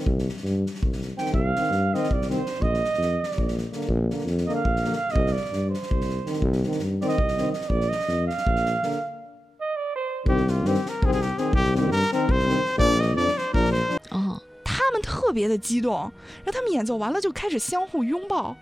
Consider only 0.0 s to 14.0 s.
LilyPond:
<<
  \new Staff \with { instrumentName = "Flugelhorn" } { \time 7/8 \key c \minor \tempo 4 = 165 r2. g''8 | f''4. ees''8 d''8 c''4 | ees''4. d''4 r4 | r4. ees''16 f''4~ f''16 f''8 |
ees''8 d''4 c''2~ | c''8 r4 d''16 ees''4~ ees''16 ees''8 | d''8 ees''4 f''2~ | f''8 r4 ees''8 d''8 c''4 |
r2. r8 | r2. r8 | r2. r8 | }
  \new Staff \with { instrumentName = "Trumpet" } { \time 7/8 \key c \minor r2. r8 | r2. r8 | r2. r8 | r2. r8 |
r2. r8 | r2. r8 | r2. r8 | r2. r8 |
g'8 f'8 g'8 bes'8 aes'16 aes'16 g'8 aes'8 | g'8 g'8 bes'8 bes'8 c''4. | d''8 ees''8 d''8 c''8 bes'8 c''4 | }
  \new Staff \with { instrumentName = "French horn" } { \time 7/8 \key c \minor r2. c'8~ | c'8 c'4 c'4 c'4 | r2. bes8~ | bes8 bes4 bes4 bes4 |
r2. c'8~ | c'8 c'4 c'4 c'4 | r2. bes8~ | bes8 r2. |
c'4 c'4 c'4 c'8~ | c'8 c'4 c'4 c'4 | d'4 d'4 d'4 d'8 | }
  \new Staff \with { instrumentName = "Euphonium" } { \clef bass \time 7/8 \key c \minor r2. ees8~ | ees8 ees4 ees4 ees4 | r2. d8~ | d8 d4 d4 d4 |
r2. ees8~ | ees8 ees4 ees4 ees4 | r2. d8~ | d8 r2. |
ees4 ees4 ees4 ees8~ | ees8 ees4 ees4 ees4 | f4 f4 f4 f8 | }
  \new Staff \with { instrumentName = "Tuba" } { \clef bass \time 7/8 \key c \minor c,4 g,4 c,4. | c,4 g,4 c,4. | bes,,4 f,4 bes,,4. | bes,,4 f,4 bes,,4. |
c,4 g,4 c,4. | c,4 g,4 c,4. | bes,,4 f,4 bes,,4. | r2. r8 |
c,4 g,8 r8 c,4. | c,4 g,8 r8 c,4. | bes,,4 f,8 r8 bes,,4. | }
  \new DrumStaff \with { instrumentName = "Drums" } \drummode { \time 7/8 bd16 sn16 sn16 sn16 sn8 sn16 sn16 bd16 sn16 sn8 sn16 sn16 | bd8 sn16 sn16 sn8 sn16 sn16 bd16 sn16 sn8 sn16 sn16 | bd16 sn16 sn16 sn16 sn8 sn16 sn16 bd16 sn16 sn8 sn16 sn16 | bd8 sn16 sn16 sn16 sn16 sn8 bd16 sn16 sn16 sn8 sn16 |
bd16 sn16 sn16 sn16 sn8 sn16 sn16 bd16 sn16 sn8 sn16 sn16 | bd16 sn16 sn16 sn16 sn8 sn16 sn16 bd16 sn16 sn8 sn16 sn16 | bd16 sn16 sn16 sn16 sn8 sn16 sn16 bd16 sn16 sn8 sn16 sn16 | r4 r4 r4. |
bd16 sn16 sn8 sn16 sn16 sn8 bd16 sn16 sn8 sn8 | bd16 sn16 sn8 sn16 sn16 sn8 bd16 sn16 sn8 sn8 | bd16 sn16 sn8 sn16 sn16 sn8 bd16 sn16 sn8 sn8 | }
>>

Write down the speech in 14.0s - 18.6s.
哦，他们特别的激动，然后他们演奏完了就开始相互拥抱。